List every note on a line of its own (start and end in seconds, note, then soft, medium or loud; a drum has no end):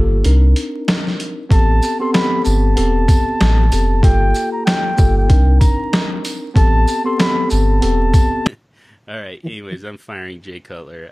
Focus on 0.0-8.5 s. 0.00 0.22 G1 medium
0.00 0.24 A#3 medium
0.00 0.24 F4 medium
0.00 0.25 G4 medium
0.00 0.25 A4 loud
0.24 0.54 C2 loud
0.24 1.42 C4 medium
0.24 1.42 D4 medium
0.24 1.43 D#4 medium
0.24 1.43 A#4 medium
0.24 closed hi-hat medium
0.56 closed hi-hat medium
0.88 snare loud
0.88 closed hi-hat medium
1.07 snare soft
1.20 closed hi-hat medium
1.49 1.80 A1 loud
1.49 1.95 B3 loud
1.49 1.96 C4 medium
1.49 1.96 G4 medium
1.49 1.97 A4 loud
1.49 1.98 A5 loud
1.49 kick loud
1.49 closed hi-hat loud
1.82 tambourine medium
1.82 shaker medium
1.99 2.12 B3 loud
1.99 2.12 C4 medium
1.99 2.13 G4 medium
1.99 2.14 A4 loud
1.99 2.12 C6 medium
2.13 2.72 B3 loud
2.13 2.73 C4 medium
2.13 2.73 G4 medium
2.13 2.73 A4 loud
2.13 2.42 B5 medium
2.13 snare loud
2.13 closed hi-hat medium
2.45 2.75 G1 loud
2.45 3.99 A5 medium
2.45 tambourine medium
2.45 shaker medium
2.75 3.06 E1 loud
2.75 3.65 B3 loud
2.75 3.65 C4 medium
2.75 3.65 G4 medium
2.75 3.66 A4 loud
2.75 closed hi-hat medium
3.08 kick medium
3.08 closed hi-hat medium
3.08 tambourine medium
3.08 shaker medium
3.40 3.69 A1 loud
3.40 snare loud
3.40 closed hi-hat medium
3.71 4.01 F1 loud
3.71 4.01 B3 medium
3.71 4.01 C4 medium
3.71 4.02 G4 medium
3.71 4.02 A4 medium
3.71 closed hi-hat medium
3.71 tambourine medium
3.71 shaker medium
4.02 4.32 G1 loud
4.02 4.91 A#3 medium
4.02 4.91 F4 medium
4.02 4.92 G4 medium
4.02 4.92 A4 loud
4.02 4.50 G5 loud
4.02 kick loud
4.02 closed hi-hat medium
4.34 tambourine medium
4.34 shaker medium
4.52 4.65 A#5 medium
4.65 5.13 G5 medium
4.65 snare loud
4.65 closed hi-hat medium
4.97 5.27 G1 loud
4.97 5.29 A#3 medium
4.97 5.29 F4 medium
4.97 5.30 G4 medium
4.97 5.30 A4 loud
4.97 kick loud
4.97 tambourine medium
4.97 shaker medium
5.18 5.59 G5 medium
5.28 5.59 C2 loud
5.28 6.47 C4 medium
5.28 6.47 D4 medium
5.28 6.48 D#4 medium
5.28 6.48 A#4 loud
5.28 kick medium
5.28 closed hi-hat medium
5.60 6.08 A#5 medium
5.60 kick medium
5.60 closed hi-hat medium
5.60 tambourine medium
5.60 shaker medium
5.93 snare loud
5.93 closed hi-hat medium
6.25 closed hi-hat medium
6.25 tambourine medium
6.25 shaker medium
6.54 6.85 A1 loud
6.54 7.01 B3 loud
6.54 7.01 C4 medium
6.54 7.01 G4 medium
6.54 7.02 A4 loud
6.54 7.03 A5 loud
6.54 kick loud
6.54 closed hi-hat medium
6.87 tambourine medium
6.87 shaker medium
7.04 7.17 B3 loud
7.04 7.17 C4 medium
7.04 7.18 G4 medium
7.04 7.19 A4 loud
7.04 7.17 C6 medium
7.18 7.77 B3 loud
7.18 7.78 C4 medium
7.18 7.78 G4 medium
7.18 7.79 A4 loud
7.18 7.48 B5 medium
7.18 snare loud
7.18 closed hi-hat medium
7.50 7.80 G1 loud
7.50 8.47 A5 medium
7.50 tambourine medium
7.50 shaker medium
7.81 8.11 E1 loud
7.81 8.47 B3 loud
7.81 8.47 C4 medium
7.81 8.47 G4 medium
7.81 8.47 A4 loud
7.81 closed hi-hat medium
8.14 kick medium
8.14 closed hi-hat medium
8.14 tambourine medium
8.14 shaker medium